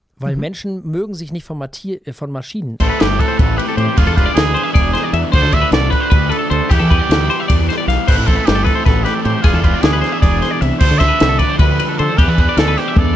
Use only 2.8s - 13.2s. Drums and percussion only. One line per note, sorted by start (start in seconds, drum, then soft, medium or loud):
2.80 kick medium
2.80 ride medium
3.00 snare loud
3.00 ride loud
3.20 kick medium
3.20 ride medium
3.39 kick loud
3.39 ride loud
3.59 ride medium
3.78 ride medium
3.97 kick loud
3.97 ride loud
4.17 kick medium
4.17 ride medium
4.36 snare loud
4.36 ride loud
4.56 ride medium
4.75 kick loud
4.75 ride loud
4.95 snare soft
4.95 ride medium
5.13 ride medium
5.33 kick loud
5.33 crash loud
5.52 kick medium
5.52 ride medium
5.72 snare loud
5.72 ride loud
5.92 kick medium
5.92 ride medium
6.11 kick loud
6.11 ride loud
6.31 ride medium
6.51 ride medium
6.71 kick loud
6.71 ride loud
6.91 kick medium
6.91 ride medium
7.11 snare loud
7.11 ride loud
7.31 ride medium
7.50 kick loud
7.50 ride loud
7.70 snare soft
7.70 ride medium
7.90 snare soft
7.90 ride medium
8.08 kick loud
8.08 crash loud
8.27 kick medium
8.27 ride medium
8.47 snare loud
8.47 ride loud
8.66 kick medium
8.66 ride medium
8.86 kick loud
8.86 snare soft
8.86 ride loud
9.06 snare soft
9.06 ride medium
9.25 ride medium
9.44 kick loud
9.44 ride medium
9.64 kick medium
9.64 ride medium
9.83 snare loud
9.83 ride loud
10.04 snare soft
10.04 ride medium
10.23 kick loud
10.23 ride loud
10.42 snare soft
10.42 ride medium
10.62 ride medium
10.80 kick loud
10.80 crash loud
11.01 kick medium
11.01 snare soft
11.01 ride medium
11.20 snare loud
11.20 ride loud
11.39 kick medium
11.39 ride medium
11.59 kick loud
11.59 ride loud
11.80 ride medium
11.99 ride medium
12.18 kick loud
12.18 ride medium
12.38 kick medium
12.38 ride medium
12.57 snare loud
12.57 ride loud
12.78 snare soft
12.78 ride medium
12.96 kick loud
12.96 high tom medium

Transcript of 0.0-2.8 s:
Weil mhm. Menschen mögen sich nicht von, Matier, äh, von Maschinen